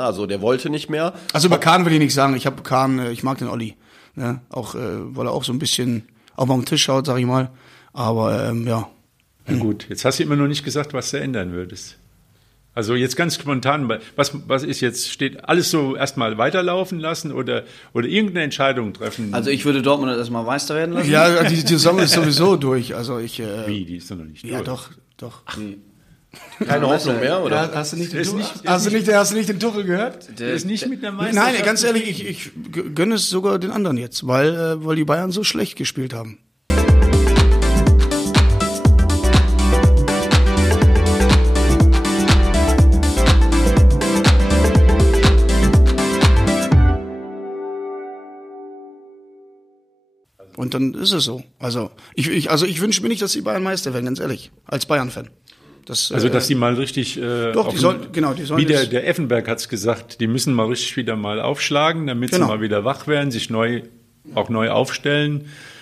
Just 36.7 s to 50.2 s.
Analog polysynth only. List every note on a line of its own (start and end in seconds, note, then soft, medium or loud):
36.70 37.23 G3 medium
36.70 37.23 E4 medium
36.70 37.24 C5 loud
37.26 37.42 G3 medium
37.26 37.42 E4 medium
37.26 37.42 B4 loud
37.62 37.80 G3 medium
37.62 37.80 E4 medium
37.62 37.80 C5 medium
39.23 39.39 G3 medium
39.23 39.39 F#4 medium
39.23 39.39 D5 loud
39.58 39.86 G3 medium
39.58 39.86 F#4 medium
39.58 39.86 D5 loud
40.08 40.26 G3 loud
40.08 40.26 F#4 medium
40.08 40.26 D5 loud
40.46 41.17 G3 loud
40.46 41.17 F#4 medium
40.46 41.17 D5 loud
41.20 41.36 G3 medium
41.20 41.36 F#4 medium
41.20 41.36 B4 loud
41.55 41.73 G3 medium
41.55 41.73 F#4 medium
41.55 41.73 D5 loud
42.04 42.51 G3 loud
42.04 42.51 F#4 medium
42.04 42.51 D5 loud
42.54 42.71 G3 medium
42.54 42.71 E4 medium
42.54 42.72 E5 loud
43.17 43.32 G3 medium
43.17 43.32 E4 medium
43.17 43.33 C5 loud
43.52 43.79 G3 medium
43.52 43.79 E4 medium
43.52 43.79 C5 loud
44.01 44.19 G3 loud
44.01 44.19 E4 medium
44.01 44.19 C5 loud
44.39 45.10 G3 loud
44.39 45.10 E4 medium
44.39 45.11 C5 loud
45.13 45.29 G3 loud
45.13 45.29 E4 medium
45.13 45.29 B4 loud
45.49 45.66 G3 medium
45.49 45.67 E4 medium
45.49 45.67 C5 loud
45.98 46.45 G3 loud
45.98 46.45 E4 medium
45.98 46.45 C5 loud
46.47 46.65 G3 loud
46.47 46.65 E4 medium
46.47 46.65 E5 loud
46.71 46.90 D4 medium
46.71 46.91 G4 medium
46.71 46.91 F#5 loud